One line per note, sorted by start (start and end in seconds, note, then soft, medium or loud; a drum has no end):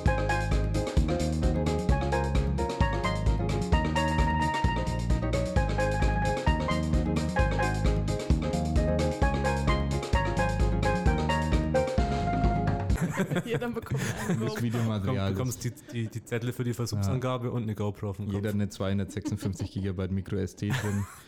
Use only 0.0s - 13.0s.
0.06 0.79 G#1 medium
0.06 0.29 C5 medium
0.06 0.28 G#5 loud
0.06 kick loud
0.06 closed hi-hat medium
0.18 0.25 C4 medium
0.18 0.25 D#4 medium
0.18 0.25 G#4 medium
0.18 cross-stick medium
0.29 0.43 C4 medium
0.29 0.43 D#4 medium
0.29 0.43 F4 medium
0.29 1.17 C5 medium
0.29 1.17 G#5 loud
0.29 closed hi-hat medium
0.40 closed hi-hat medium
0.51 0.66 C4 medium
0.51 0.66 D#4 medium
0.51 0.66 G#4 medium
0.51 kick medium
0.51 cross-stick medium
0.51 closed hi-hat medium
0.64 high conga medium
0.74 0.95 C4 medium
0.74 0.95 D#4 medium
0.74 0.95 G#4 medium
0.74 closed hi-hat medium
0.74 low conga medium
0.87 cross-stick medium
0.87 closed hi-hat medium
0.97 1.15 D#2 medium
0.97 kick loud
0.97 closed hi-hat medium
1.08 1.30 C4 medium
1.08 1.30 D#4 medium
1.08 1.30 F4 medium
1.08 cross-stick medium
1.19 1.75 D#2 medium
1.19 closed hi-hat medium
1.32 closed hi-hat medium
1.42 1.50 C4 medium
1.42 1.50 D#4 medium
1.42 1.50 F#4 medium
1.42 kick medium
1.42 closed hi-hat medium
1.54 1.61 C4 medium
1.54 1.61 D#4 medium
1.54 1.61 G#4 medium
1.54 high conga medium
1.66 1.87 C4 medium
1.66 1.87 D#4 medium
1.66 1.87 G#4 loud
1.66 cross-stick medium
1.66 closed hi-hat medium
1.66 low conga medium
1.78 closed hi-hat medium
1.78 high conga medium
1.89 2.63 C#2 medium
1.89 2.11 C#5 medium
1.89 2.11 G#5 medium
1.89 kick loud
1.89 closed hi-hat medium
2.01 2.08 C#4 medium
2.01 2.08 F4 medium
2.01 2.08 G#4 medium
2.01 cross-stick medium
2.12 2.26 C#4 medium
2.12 2.26 F4 medium
2.12 2.26 A#4 medium
2.12 2.77 C5 medium
2.12 2.77 G#5 medium
2.12 closed hi-hat medium
2.24 closed hi-hat medium
2.35 2.49 C#4 medium
2.35 2.49 F4 medium
2.35 2.49 G#4 medium
2.35 kick medium
2.35 cross-stick medium
2.35 closed hi-hat medium
2.47 high conga medium
2.58 2.79 C#4 medium
2.58 2.79 F4 medium
2.58 2.79 A#4 medium
2.58 closed hi-hat medium
2.58 low conga medium
2.69 cross-stick medium
2.69 closed hi-hat medium
2.80 2.99 G#1 medium
2.80 3.02 C#5 medium
2.80 3.05 A#5 medium
2.80 kick loud
2.80 closed hi-hat medium
2.93 3.13 C#4 medium
2.93 3.14 F4 medium
2.93 3.13 G#4 medium
2.93 cross-stick medium
3.03 3.59 G#1 medium
3.03 3.47 D#5 medium
3.03 3.47 C6 medium
3.03 closed hi-hat medium
3.03 high conga medium
3.15 closed hi-hat medium
3.26 3.34 C#4 medium
3.26 3.34 F4 medium
3.26 3.34 A#4 medium
3.26 kick medium
3.26 closed hi-hat medium
3.38 3.45 C#4 medium
3.38 3.45 F4 medium
3.38 3.46 G#4 medium
3.38 high conga medium
3.49 3.71 C#4 medium
3.49 3.71 F4 medium
3.49 3.71 G#4 medium
3.49 cross-stick medium
3.49 closed hi-hat medium
3.49 low conga medium
3.61 closed hi-hat medium
3.61 high conga medium
3.72 4.46 D#2 medium
3.72 3.83 D#5 medium
3.72 3.83 A#5 medium
3.72 kick loud
3.72 closed hi-hat medium
3.84 3.91 D#4 medium
3.84 3.91 G4 medium
3.84 3.92 A#4 medium
3.84 cross-stick medium
3.95 4.09 D#4 medium
3.95 4.10 G4 medium
3.95 4.10 C#5 medium
3.95 4.04 C#5 medium
3.95 4.03 A#5 loud
3.95 closed hi-hat medium
4.04 4.10 A#5 medium
4.04 closed hi-hat medium
4.11 4.18 A#5 medium
4.18 4.32 D#4 medium
4.18 4.33 G4 medium
4.18 4.32 A#4 medium
4.18 4.26 A#5 medium
4.18 kick medium
4.18 cross-stick medium
4.18 closed hi-hat medium
4.27 4.33 A#5 medium
4.27 high conga medium
4.34 4.39 A#5 medium
4.40 4.62 D#4 medium
4.40 4.62 G4 medium
4.40 4.62 A#4 medium
4.40 4.47 A#5 medium
4.40 closed hi-hat medium
4.40 low conga medium
4.48 4.53 A#5 medium
4.54 4.61 A#5 medium
4.54 cross-stick medium
4.54 closed hi-hat medium
4.62 4.83 A#1 loud
4.62 4.67 A#5 medium
4.62 kick loud
4.62 closed hi-hat medium
4.69 4.77 A#5 medium
4.76 4.97 D#4 medium
4.76 4.97 G4 medium
4.76 4.97 C5 medium
4.76 cross-stick medium
4.86 5.42 A#1 medium
4.86 closed hi-hat medium
4.86 high conga medium
4.86 low conga medium
4.99 closed hi-hat medium
5.09 5.17 D#4 medium
5.09 5.17 G4 medium
5.09 5.17 A#4 medium
5.09 kick medium
5.09 closed hi-hat medium
5.22 5.28 D#4 medium
5.22 5.29 G4 medium
5.22 5.29 C#5 medium
5.22 high conga medium
5.33 5.54 D#4 medium
5.33 5.53 G4 medium
5.33 5.54 C#5 loud
5.33 cross-stick medium
5.33 closed hi-hat medium
5.33 low conga medium
5.45 closed hi-hat medium
5.45 high conga medium
5.56 6.30 G#1 medium
5.56 5.67 C5 medium
5.56 5.67 G#5 medium
5.56 kick loud
5.56 closed hi-hat medium
5.67 5.74 C4 medium
5.67 5.74 D#4 medium
5.67 5.74 G#4 medium
5.67 cross-stick medium
5.78 5.92 C4 medium
5.78 5.92 D#4 medium
5.78 5.92 G#4 medium
5.78 5.86 C5 medium
5.78 5.85 G#5 medium
5.78 closed hi-hat medium
5.86 5.93 G#5 medium
5.91 5.99 G#5 medium
5.91 closed hi-hat medium
6.00 6.16 C4 medium
6.00 6.16 D#4 medium
6.00 6.16 G#4 medium
6.00 6.07 G#5 medium
6.00 kick medium
6.00 cross-stick medium
6.00 closed hi-hat medium
6.08 6.15 G#5 medium
6.14 6.21 G#5 medium
6.14 high conga medium
6.22 6.45 C4 medium
6.22 6.45 D#4 medium
6.22 6.45 G#4 medium
6.22 6.28 G#5 medium
6.22 closed hi-hat medium
6.22 low conga medium
6.29 6.37 G#5 medium
6.37 cross-stick medium
6.37 closed hi-hat medium
6.47 6.66 D#2 medium
6.47 6.68 D#5 medium
6.47 6.68 A#5 medium
6.47 kick loud
6.47 closed hi-hat medium
6.59 6.79 C4 medium
6.59 6.80 D#4 medium
6.59 6.80 A#4 medium
6.59 cross-stick medium
6.68 7.25 D#2 medium
6.68 7.12 D#5 medium
6.68 7.12 C6 loud
6.68 closed hi-hat medium
6.68 high conga medium
6.83 closed hi-hat medium
6.93 7.00 C4 medium
6.93 7.00 D#4 medium
6.93 7.00 F#4 medium
6.93 kick medium
6.93 closed hi-hat medium
7.05 7.12 C4 medium
7.05 7.12 D#4 medium
7.05 7.12 G#4 medium
7.05 high conga medium
7.16 7.37 C4 medium
7.16 7.37 D#4 medium
7.16 7.37 A#4 medium
7.16 cross-stick medium
7.16 closed hi-hat medium
7.16 low conga medium
7.28 closed hi-hat medium
7.28 high conga medium
7.36 8.13 G#1 medium
7.36 7.59 C5 medium
7.36 7.58 G#5 loud
7.36 kick loud
7.36 closed hi-hat medium
7.50 7.57 C4 medium
7.50 7.57 D#4 medium
7.50 7.57 A#4 medium
7.50 cross-stick medium
7.59 7.76 C4 medium
7.59 7.76 D#4 medium
7.59 7.76 F#4 medium
7.59 8.49 C5 medium
7.59 8.48 G#5 loud
7.59 closed hi-hat medium
7.74 closed hi-hat medium
7.85 7.99 C4 medium
7.85 7.99 D#4 medium
7.85 7.99 G#4 medium
7.85 kick medium
7.85 cross-stick medium
7.85 closed hi-hat medium
7.96 high conga medium
8.08 8.29 C4 medium
8.08 8.28 D#4 medium
8.08 8.29 G#4 medium
8.08 closed hi-hat medium
8.08 low conga medium
8.19 cross-stick medium
8.19 closed hi-hat medium
8.30 8.49 D#2 loud
8.30 kick loud
8.30 closed hi-hat medium
8.42 8.63 C4 medium
8.42 8.63 D#4 medium
8.42 8.63 G#4 medium
8.42 cross-stick medium
8.53 9.09 D#2 medium
8.53 8.75 F5 medium
8.53 closed hi-hat loud
8.53 high conga medium
8.65 closed hi-hat medium
8.75 8.84 C4 medium
8.75 8.84 D#4 medium
8.75 8.84 G#4 medium
8.75 8.98 D#5 medium
8.75 kick medium
8.75 closed hi-hat medium
8.87 8.94 C4 medium
8.87 8.94 D#4 medium
8.87 8.95 G#4 loud
8.87 high conga medium
8.99 9.20 C4 medium
8.99 9.20 D#4 medium
8.99 9.20 G#4 medium
8.99 9.21 C5 medium
8.99 cross-stick medium
8.99 closed hi-hat medium
8.99 low conga medium
9.11 closed hi-hat medium
9.22 9.96 C#2 medium
9.22 9.44 C#5 medium
9.22 9.44 G#5 medium
9.22 kick loud
9.22 closed hi-hat medium
9.34 9.41 C#4 medium
9.34 9.41 F4 medium
9.34 9.41 G#4 medium
9.34 cross-stick medium
9.44 9.60 C#4 medium
9.44 9.59 F4 medium
9.44 9.60 A#4 medium
9.44 9.66 C5 medium
9.44 9.69 G#5 medium
9.44 closed hi-hat medium
9.56 closed hi-hat medium
9.67 9.82 C#4 medium
9.67 9.83 F4 medium
9.67 9.83 G#4 medium
9.67 10.10 D#5 medium
9.67 10.16 C6 loud
9.67 kick medium
9.67 cross-stick medium
9.67 closed hi-hat medium
9.80 high conga medium
9.91 10.12 C#4 medium
9.91 10.13 F4 medium
9.91 10.12 G#4 medium
9.91 closed hi-hat medium
9.91 low conga medium
10.02 cross-stick medium
10.02 closed hi-hat medium
10.13 10.32 G#1 loud
10.13 10.36 C#5 medium
10.13 10.36 A#5 medium
10.13 kick loud
10.13 closed hi-hat medium
10.25 10.47 C#4 medium
10.25 10.47 F4 medium
10.25 10.47 G#4 medium
10.25 cross-stick medium
10.37 10.92 G#1 medium
10.37 10.81 C5 medium
10.37 10.81 G#5 loud
10.37 closed hi-hat medium
10.37 high conga medium
10.49 closed hi-hat medium
10.60 10.67 C#4 medium
10.60 10.67 F4 medium
10.60 10.67 G#4 medium
10.60 kick medium
10.60 closed hi-hat medium
10.72 10.78 C#4 medium
10.72 10.78 F4 medium
10.72 10.79 G#4 medium
10.72 high conga medium
10.82 11.03 C#4 medium
10.82 11.04 F4 medium
10.82 11.04 G#4 medium
10.82 11.06 C5 medium
10.82 11.08 G#5 medium
10.82 cross-stick medium
10.82 closed hi-hat medium
10.82 low conga medium
10.94 closed hi-hat medium
10.94 high conga medium
11.06 11.80 D#2 medium
11.06 11.28 A#4 medium
11.06 11.30 G5 medium
11.06 kick loud
11.06 closed hi-hat medium
11.17 11.24 D#4 medium
11.17 11.24 G4 medium
11.17 11.24 A#4 medium
11.17 cross-stick medium
11.29 11.43 D#4 medium
11.29 11.43 G4 medium
11.29 11.43 A#4 medium
11.29 11.72 C#5 medium
11.29 11.76 A#5 loud
11.29 closed hi-hat medium
11.41 closed hi-hat medium
11.51 11.66 D#4 medium
11.51 11.66 G4 medium
11.51 11.66 A#4 medium
11.51 kick medium
11.51 cross-stick medium
11.51 closed hi-hat medium
11.63 high conga medium
11.74 11.95 D#4 medium
11.74 11.95 G4 medium
11.74 11.96 A#4 medium
11.74 11.95 C5 medium
11.74 11.96 G5 medium
11.74 closed hi-hat medium
11.74 low conga medium
11.87 cross-stick medium
11.87 closed hi-hat medium
11.98 12.16 C#2 loud
11.98 12.05 G#4 medium
11.98 12.03 F5 medium
11.98 kick loud
11.98 snare medium
12.04 12.10 F5 soft
12.09 12.30 C#4 medium
12.09 12.30 F4 medium
12.09 12.30 G#4 medium
12.09 12.17 F5 medium
12.09 snare medium
12.18 12.75 G#1 medium
12.18 12.26 F5 medium
12.18 high conga medium
12.18 low conga medium
12.27 12.33 F5 medium
12.33 12.40 F5 soft
12.33 high tom medium
12.42 12.51 C#4 medium
12.42 12.51 F4 medium
12.42 12.51 A#4 medium
12.42 12.49 F5 medium
12.42 kick medium
12.42 mid tom medium
12.50 12.58 F5 medium
12.55 12.62 C#4 medium
12.55 12.62 F4 medium
12.55 12.62 G#4 medium
12.55 high conga medium
12.65 12.87 C#4 medium
12.65 12.87 F4 medium
12.65 12.87 G#4 medium
12.65 floor tom loud
12.65 low conga medium
12.79 floor tom medium
12.90 12.96 C#2 medium
12.90 kick loud
12.90 closed hi-hat medium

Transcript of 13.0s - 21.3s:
Jeder bekommt das Videomaterial. du bekommst die, die, die Zettel für die Versuchsangabe und eine GoPro auf dem Kopf. Jeder eine 256 GB Micro SD drin.